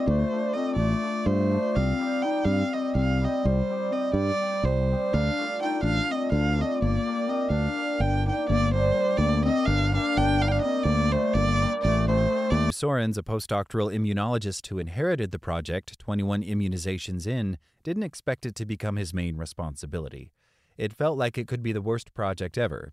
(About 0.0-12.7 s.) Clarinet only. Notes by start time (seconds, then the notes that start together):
0.10 A3
0.56 C4
0.78 A3
1.28 A3
1.78 C4
2.25 D#4
2.46 C4
2.73 C4
2.95 C4
3.23 C4
3.44 G3
3.92 C4
4.13 G3
4.62 G3
5.13 D4
5.60 D#4
5.83 D4
6.11 C4
6.32 D4
6.60 C4
6.81 A#3
7.29 C4
7.50 D4
8.00 D4
8.27 D#4
8.49 A#3
8.74 G3
9.17 A#3
9.45 C4
9.67 D4
9.94 D4
10.15 D4
10.41 D4
10.47 D#4
10.52 D4
10.64 C4
10.84 A#3
11.13 A3
11.36 A#3
11.84 A3
12.08 A3
12.50 A3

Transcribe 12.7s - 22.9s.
Soerens, a postdoctoral immunologist who inherited the project 21 immunizations in, didn't expect it to become his main responsibility. It felt like it could be the worst project ever